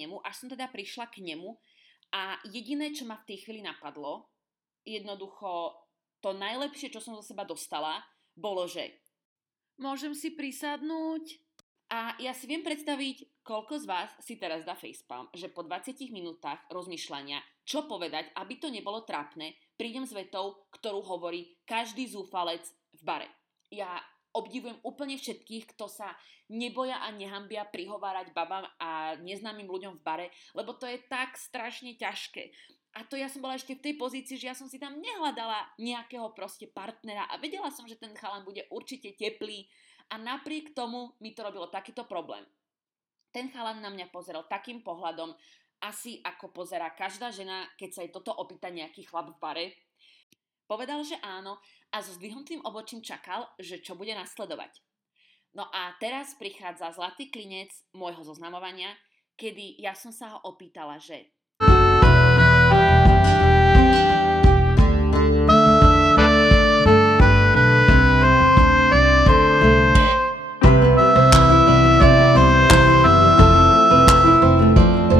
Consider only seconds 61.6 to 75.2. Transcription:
61.60 62.71 G3 medium
61.60 62.71 B3 medium
61.60 62.40 D4 medium
61.60 62.05 A4 medium
61.68 61.96 F#1 medium
61.68 62.10 F#4 medium
61.68 kick loud
62.02 62.73 E1 medium
62.02 62.36 E2 medium
62.02 62.37 B4 medium
62.02 kick medium
62.37 64.86 E2 medium
62.37 62.74 B4 medium
62.71 63.40 G3 soft
62.71 63.07 G4 medium
62.89 63.03 E1 medium
63.05 63.34 F#1 medium
63.05 63.24 C4 medium
63.05 64.75 G4 medium
63.05 kick medium
63.24 63.75 D4 soft
63.40 63.69 E1 medium
63.40 64.09 G3 soft
63.75 64.03 E2 medium
63.75 63.93 C4 medium
63.75 kick loud
63.93 64.86 D4 soft
64.09 64.38 E2 medium
64.09 65.47 G3 medium
64.43 64.72 E1 medium
64.43 65.50 G4 medium
64.43 kick loud
64.77 65.49 D2 medium
64.77 65.12 D3 medium
64.77 kick loud
65.13 67.92 D3 medium
65.47 66.15 A3 medium
65.47 66.13 E5 medium
65.66 65.80 D2 medium
65.81 66.10 E2 medium
65.81 66.50 D4 medium
65.81 kick medium
66.16 66.45 D2 medium
66.16 66.85 A3 soft
66.16 66.25 A4 medium
66.16 66.25 B4 medium
66.16 66.82 D5 loud
66.51 66.79 D3 medium
66.51 67.54 D4 medium
66.51 kick loud
66.85 67.14 G2 medium
66.85 67.96 A3 medium
66.85 67.18 A4 medium
67.19 67.48 G1 medium
67.19 67.95 G4 medium
67.19 67.53 B4 medium
67.19 kick loud
67.54 67.82 B1 medium
67.54 68.25 D4 medium
67.54 68.26 B4 medium
67.88 68.31 C2 medium
67.88 69.33 C3 medium
67.88 kick loud
68.22 68.91 C4 soft
68.22 68.94 C5 medium
68.40 68.55 E2 medium
68.57 68.86 D2 medium
68.57 69.33 D4 medium
68.57 kick medium
68.92 69.20 C2 medium
68.92 69.61 C4 soft
68.92 69.30 D5 medium
69.26 69.55 D2 medium
69.26 70.02 D3 medium
69.26 70.30 C5 medium
69.26 kick medium
69.61 69.89 C2 medium
69.61 70.02 A3 medium
69.95 kick medium
69.95 crash medium
70.61 70.92 C2 loud
70.61 71.99 C3 medium
70.61 73.34 C4 medium
70.61 73.34 G4 medium
70.61 70.96 B4 medium
70.61 73.35 E5 medium
70.61 73.35 B5 medium
70.61 kick loud
70.82 71.15 B3 medium
70.98 71.83 G3 soft
70.98 72.04 E5 medium
71.16 71.58 C2 medium
71.16 71.65 B3 medium
71.16 71.32 C5 medium
71.33 72.69 E3 medium
71.33 kick loud
71.33 clap medium
71.49 72.86 E4 medium
71.67 71.95 C2 medium
71.67 72.17 B3 soft
71.67 72.00 D5 medium
71.84 72.34 G3 medium
72.00 73.45 C3 medium
72.00 72.30 C3 medium
72.00 72.39 D5 medium
72.00 72.36 E5 medium
72.00 kick loud
72.18 72.53 B3 soft
72.35 72.64 C2 medium
72.35 73.20 G3 medium
72.35 73.08 C5 medium
72.35 72.52 D5 medium
72.69 72.99 C2 medium
72.69 73.37 E3 medium
72.69 73.19 C5 medium
72.69 kick loud
72.69 clap loud
72.87 74.24 E4 medium
73.04 73.33 F#1 medium
73.04 73.45 B3 medium
73.04 74.43 E5 loud
73.21 73.46 G3 medium
73.37 73.67 F1 loud
73.37 74.75 F3 medium
73.37 75.20 C4 medium
73.37 75.20 F4 medium
73.37 73.72 A4 medium
73.37 75.20 A4 medium
73.37 75.20 E5 medium
73.37 kick loud
73.54 73.88 C4 medium
73.72 74.06 A3 medium
73.90 74.33 F1 medium
73.90 74.40 C4 soft
73.90 74.07 B4 medium
74.06 74.59 A3 medium
74.06 kick loud
74.06 clap loud
74.24 75.20 E4 medium
74.42 74.78 F1 medium
74.42 74.92 C4 medium
74.42 74.74 C5 medium
74.59 75.11 A3 medium
74.76 75.04 F2 medium
74.76 75.20 F3 medium
74.76 75.09 D5 medium
74.76 kick loud
74.94 75.20 C4 soft
75.10 75.20 F1 medium
75.10 75.20 A3 medium
75.10 75.20 C5 medium

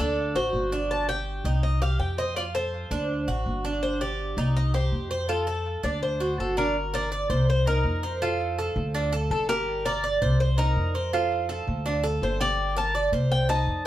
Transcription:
0.00 0.33 D2 medium
0.00 0.34 D4 medium
0.00 0.36 A4 medium
0.35 0.52 A1 medium
0.35 0.71 F#4 medium
0.35 0.70 C5 medium
0.53 1.39 G1 medium
0.72 1.08 D4 medium
0.91 1.07 A5 loud
1.09 1.44 G4 medium
1.09 1.63 G5 loud
1.44 1.96 C2 loud
1.44 1.81 D#4 medium
1.63 1.80 D#5 loud
1.82 2.17 G4 medium
1.82 1.99 F5 medium
1.99 2.85 F2 medium
1.99 2.19 G5 medium
2.18 2.36 C5 medium
2.18 2.35 D#5 medium
2.36 2.54 F4 medium
2.36 2.41 D5 medium
2.55 2.90 A4 medium
2.55 3.61 C5 medium
2.91 3.25 D2 loud
2.91 3.27 D4 medium
3.28 3.45 A1 medium
3.28 3.63 F#4 medium
3.46 4.32 G1 medium
3.65 4.00 D4 medium
3.83 4.00 C5 medium
4.01 4.37 G4 medium
4.01 4.56 D5 medium
4.37 4.88 C2 loud
4.37 4.73 D#4 medium
4.57 4.73 D#5 medium
4.74 5.10 G4 medium
4.74 5.31 C5 medium
4.92 5.78 F2 medium
5.11 5.29 C5 medium
5.29 5.47 F4 medium
5.29 5.80 A4 medium
5.47 5.83 A4 medium
5.83 6.35 D2 medium
5.83 6.19 D4 medium
5.83 6.02 D5 medium
6.03 6.54 C5 medium
6.20 6.56 F#4 medium
6.39 7.24 G1 medium
6.39 6.57 A4 medium
6.57 6.75 D4 medium
6.57 6.95 A#4 medium
6.94 7.11 A#4 medium
6.94 7.45 D5 loud
7.12 7.29 D5 medium
7.30 7.81 C2 medium
7.30 7.65 C5 medium
7.50 7.66 C5 loud
7.67 8.02 D#4 medium
7.67 8.18 A#4 medium
7.84 8.70 F2 medium
8.03 8.21 C5 medium
8.22 8.57 F4 medium
8.22 8.73 A4 medium
8.59 8.94 A4 medium
8.76 9.27 D2 loud
8.95 9.12 D4 medium
9.13 9.48 A4 medium
9.30 10.16 G1 medium
9.30 9.49 A4 medium
9.49 9.84 G4 medium
9.49 9.86 A#4 loud
9.85 10.03 A#4 medium
9.85 10.40 D5 loud
10.04 10.21 D5 medium
10.22 10.72 C2 loud
10.22 10.57 C5 medium
10.40 10.59 C5 loud
10.58 10.93 D#4 medium
10.58 11.13 A#4 loud
10.76 11.61 F2 medium
10.95 11.12 C5 medium
11.13 11.48 F4 medium
11.13 11.64 A4 medium
11.49 11.84 A4 medium
11.67 12.18 D2 loud
11.86 12.03 D4 medium
12.04 12.39 A4 medium
12.22 13.07 G1 medium
12.22 12.39 C5 medium
12.41 12.75 G4 medium
12.41 12.77 D5 loud
12.76 12.94 A#4 medium
12.76 13.11 A5 medium
12.95 13.12 D5 medium
13.12 13.63 C2 medium
13.12 13.48 C5 medium
13.32 13.48 G5 loud
13.49 13.84 D#4 medium
13.49 13.83 A5 loud
13.67 13.86 F2 medium

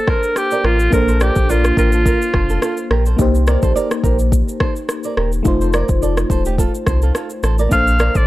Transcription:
0.00 0.87 A#3 medium
0.00 0.91 D4 medium
0.00 0.10 A4 loud
0.00 0.89 A4 medium
0.00 0.90 C5 medium
0.07 0.21 A4 medium
0.07 0.39 A#4 medium
0.07 0.20 C5 medium
0.07 kick medium
0.07 cross-stick medium
0.23 shaker soft
0.36 0.67 G4 medium
0.36 cross-stick medium
0.36 shaker medium
0.51 0.62 A#4 medium
0.51 0.62 D5 medium
0.51 shaker soft
0.64 0.89 A1 medium
0.64 0.93 F4 medium
0.64 0.77 G4 medium
0.64 0.77 A#4 medium
0.64 cross-stick medium
0.79 shaker soft
0.90 1.31 A#1 loud
0.90 3.14 A#3 medium
0.90 3.15 D4 medium
0.90 3.15 A4 medium
0.90 1.23 A#4 loud
0.90 kick loud
0.90 shaker medium
0.95 3.16 C5 medium
1.08 1.19 A4 medium
1.08 1.18 C5 medium
1.08 shaker soft
1.20 1.52 G4 medium
1.20 1.34 A#4 medium
1.20 1.33 D5 medium
1.20 cross-stick loud
1.20 shaker soft
1.36 1.72 A#1 medium
1.36 kick medium
1.36 shaker medium
1.49 1.78 F4 medium
1.49 1.62 A#4 medium
1.49 1.61 D5 medium
1.49 shaker medium
1.65 cross-stick medium
1.65 shaker soft
1.77 2.15 A1 medium
1.77 2.87 F4 medium
1.77 1.90 G4 medium
1.77 1.90 A#4 medium
1.77 kick medium
1.77 shaker medium
1.92 2.04 F4 medium
1.92 2.03 A4 medium
1.92 shaker medium
2.06 2.19 F4 medium
2.06 2.18 A#4 medium
2.06 kick medium
2.06 shaker medium
2.22 shaker medium
2.34 2.59 F1 loud
2.34 2.47 A4 medium
2.34 2.47 C5 medium
2.34 kick medium
2.34 cross-stick medium
2.49 2.60 F4 medium
2.49 2.60 A4 medium
2.49 shaker soft
2.62 2.75 F4 medium
2.62 2.75 A4 medium
2.62 cross-stick medium
2.62 shaker medium
2.77 shaker soft
2.90 3.15 A#1 loud
2.90 3.04 G4 medium
2.90 3.03 A#4 medium
2.90 cross-stick medium
3.06 3.17 A4 medium
3.06 3.16 C5 medium
3.06 shaker soft
3.17 3.57 C2 loud
3.17 5.40 A#3 medium
3.17 5.41 D#4 medium
3.17 5.42 G4 medium
3.17 kick loud
3.17 shaker medium
3.21 5.43 C5 medium
3.35 shaker soft
3.47 3.60 A#4 medium
3.47 3.59 D5 medium
3.47 cross-stick loud
3.47 shaker soft
3.62 3.74 A#1 medium
3.62 3.73 A4 medium
3.62 3.73 C5 medium
3.62 kick loud
3.62 shaker medium
3.76 3.88 A#4 medium
3.76 3.88 D5 medium
3.76 shaker medium
3.91 cross-stick medium
3.91 shaker soft
4.04 4.42 A#1 medium
4.04 4.17 G4 medium
4.04 4.16 A#4 medium
4.04 kick medium
4.04 shaker medium
4.19 shaker medium
4.32 kick medium
4.32 shaker medium
4.48 shaker medium
4.60 4.73 A4 medium
4.60 4.73 C5 medium
4.60 kick medium
4.60 cross-stick loud
4.76 shaker soft
4.89 cross-stick medium
4.89 shaker medium
5.04 5.15 A#4 medium
5.04 5.15 D5 medium
5.04 shaker soft
5.17 5.42 D#1 medium
5.17 5.30 G4 medium
5.17 5.29 A#4 medium
5.17 cross-stick medium
5.32 shaker soft
5.43 5.84 F1 loud
5.43 7.66 A3 medium
5.43 7.67 D#4 medium
5.43 7.68 F4 medium
5.43 kick loud
5.43 shaker medium
5.48 7.69 C5 medium
5.61 5.72 A4 medium
5.61 5.71 C5 medium
5.61 shaker soft
5.73 5.87 A#4 medium
5.73 5.86 D5 medium
5.73 cross-stick loud
5.73 shaker soft
5.89 6.25 F1 medium
5.89 kick medium
5.89 shaker soft
6.02 6.15 A4 medium
6.02 6.14 D5 medium
6.02 shaker medium
6.17 cross-stick medium
6.17 shaker soft
6.30 6.68 D#1 medium
6.30 6.43 A4 medium
6.30 6.43 C5 medium
6.30 kick medium
6.30 shaker medium
6.45 6.56 D#4 medium
6.45 6.56 G4 medium
6.45 shaker medium
6.58 6.71 F4 medium
6.58 6.71 A4 medium
6.58 kick medium
6.58 shaker medium
6.75 shaker medium
6.87 7.11 C2 loud
6.87 6.99 A4 medium
6.87 6.99 C5 medium
6.87 kick medium
6.87 cross-stick medium
6.87 shaker medium
7.02 7.13 F4 medium
7.02 7.12 A4 medium
7.02 shaker soft
7.15 7.28 F4 medium
7.15 7.28 A4 medium
7.15 cross-stick medium
7.15 shaker medium
7.30 shaker soft
7.43 7.68 A1 medium
7.43 7.56 A4 medium
7.43 7.56 C5 medium
7.43 cross-stick medium
7.43 shaker soft
7.58 7.70 A#4 medium
7.58 7.69 D5 medium
7.58 shaker soft
7.69 8.10 A#1 loud
7.69 8.26 A#3 medium
7.69 8.26 D4 medium
7.69 8.26 A4 medium
7.69 8.18 F5 loud
7.69 kick loud
7.69 shaker medium
7.74 8.26 C5 medium
7.87 shaker soft
7.99 8.13 A#4 medium
7.99 8.12 D5 medium
7.99 cross-stick loud
7.99 shaker soft
8.15 8.26 A1 medium
8.15 8.26 A4 medium
8.15 8.26 C5 medium
8.15 8.26 D5 loud
8.15 kick medium
8.15 shaker soft

